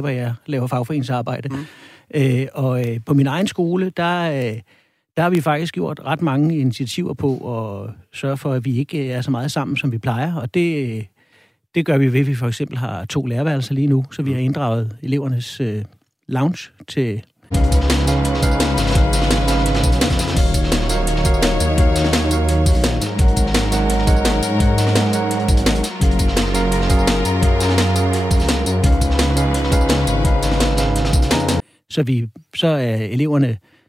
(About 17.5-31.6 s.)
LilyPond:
<<
  \new Staff \with { instrumentName = "Tine electric piano" } { \time 4/4 \key des \mixolydian \tempo 4 = 170 <des des' ees' ces'' f''>4. <des des' ees' ces'' f''>4 <des des' ees' ces'' f''>8 r4 | <des des' ees' ces'' f''>4. <des des' ees' ces'' f''>2~ <des des' ees' ces'' f''>8 | <ees ees' ges' des'' f''>4. <ees ees' ges' des'' f''>4 <ees ees' ges' des'' f''>8 r4 | <ees ees' ges' des'' f''>4. <ees ees' ges' des'' f''>2 r8 |
<aes ees' bes' des'' ges''>4. <aes ees' bes' des'' ges''>4 <aes ees' bes' des'' ges''>8 r4 | <aes ees' bes' des'' ges''>4. <aes ees' bes' des'' ges''>2 r8 | <ges des' aes' bes' f''>4. <ges des' aes' bes' f''>4 <ges des' aes' bes' f''>8 r4 | <ges des' aes' bes' f''>4. <ges des' aes' bes' f''>2~ <ges des' aes' bes' f''>8 |
<des des' ees' ces'' f''>4. <des des' ees' ces'' f''>4 <des des' ees' ces'' f''>8 r4 | <des des' ees' ces'' f''>4. <des des' ees' ces'' f''>4. <des des' ees' ces'' bes''>4 | }
  \new Staff \with { instrumentName = "String section" } { \time 4/4 \key des \mixolydian << { <des' ces''>1~ | <des' ces''>1 | <ees' des''>1~ | <ees' des''>2.~ <ees' des''>8 <des' bes'>8~ |
<des' bes'>1~ | <des' bes'>2.~ <des' bes'>8 <f' bes'>8~ | <f' bes'>1~ | <f' bes'>1 |
<des' ces''>1~ | <des' ces''>1 | } \\ { f1~ | f1 | ges1~ | ges2.~ ges8 ges8~ |
ges1~ | ges1~ | ges1~ | ges1 |
f1~ | f1 | } >> }
  \new Staff \with { instrumentName = "Detuned saw bass" } { \clef bass \time 4/4 \key des \mixolydian des,2.~ des,8 aes,,8~ | aes,,2~ aes,,8 ces,8 f,4 | ees,,2.~ ees,,8 ees,8~ | ees,2~ ees,8. bes,,8. aes,8 |
aes,,2.~ aes,,8 aes,8~ | aes,2~ aes,8 aes,,4 r8 | ges,,2.~ ges,,8 ges,8~ | ges,2~ ges,8. des,8. ges,8 |
des,2.~ des,8 aes,,8~ | aes,,2~ aes,,8 ces,8 f,4 | }
  \new DrumStaff \with { instrumentName = "Drums" } \drummode { \time 4/4 <hh bd>16 hh16 <hh bd tamb>16 sn16 <hh sn>16 sn16 <hh sn tamb>8 hh16 sn16 <hh bd tamb>16 tamb16 <hh sn>8 <hh sn tamb>16 <hh sn>32 <hh sn>32 | <hh bd>8 <hh sn tamb>16 sn16 <hh sn>16 sn16 <hh sn tamb>16 sn16 <hh sn>16 <hh sn>16 <hh bd sn tamb>16 <hh sn tamb>16 <hh sn>16 <hh bd sn tamb>16 <hh sn tamb>16 <hh sn>16 | <cymc hh bd>16 hh16 <hh bd tamb>16 sn16 <hh sn>16 sn16 <hh sn tamb>8 hh16 sn16 <hh bd tamb>16 tamb16 <hh sn>8 <hh tamb>8 | <hh bd>8 <hh sn tamb>16 sn16 <hh sn>16 sn16 <hh tamb>8 hh8 <hh hho bd tamb>16 tamb16 <hh sn>8 <hh sn tamb>8 |
<hh bd>16 hh16 <hh bd tamb>16 sn16 <hh sn>16 sn16 <hh sn tamb>8 hh16 sn16 <hh bd tamb>16 tamb16 <hh sn>8 <hh tamb>8 | <hh bd>8 <hh sn tamb>16 sn16 <hh sn>16 sn16 <hh tamb>8 hh16 hh16 <hh bd tamb>16 <hh tamb>16 <hh sn>16 <hh tamb>16 <hh sn tamb>8 | <hh bd>16 hh16 <hh bd tamb>16 sn16 <hh sn>16 sn16 <hh sn tamb>8 hh16 sn16 <hh bd tamb>16 tamb16 <hh sn>8 <hh tamb>8 | <hh bd>8 <hh sn tamb>16 sn16 <hh sn>16 sn16 <hh tamb>8 hh8 <hh hho bd tamb>16 <sn tamb>16 <hh sn>8 <hh tamb>8 |
<hh bd>8 <hh bd tamb>16 sn16 <hh sn>16 sn16 <hh tamb>8 hh16 sn16 <hh bd tamb>16 tamb16 <hh sn>8 <hh tamb>8 | <hh bd>8 <hh sn tamb>16 sn16 <hh sn>16 sn16 <hh sn tamb>8 <hh sn>16 <hh sn>16 <hh bd tamb>16 <hh sn tamb>16 <hh sn>16 tamb16 <hh sn tamb>8 | }
>>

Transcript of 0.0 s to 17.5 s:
hvor jeg laver fagforeningsarbejde. Mm. Øh, og øh, på min egen skole, der, øh, der har vi faktisk gjort ret mange initiativer på at sørge for, at vi ikke er så meget sammen, som vi plejer. Og det, det gør vi ved, at vi for eksempel har to lærerværelser lige nu, så vi har inddraget elevernes øh, lounge til...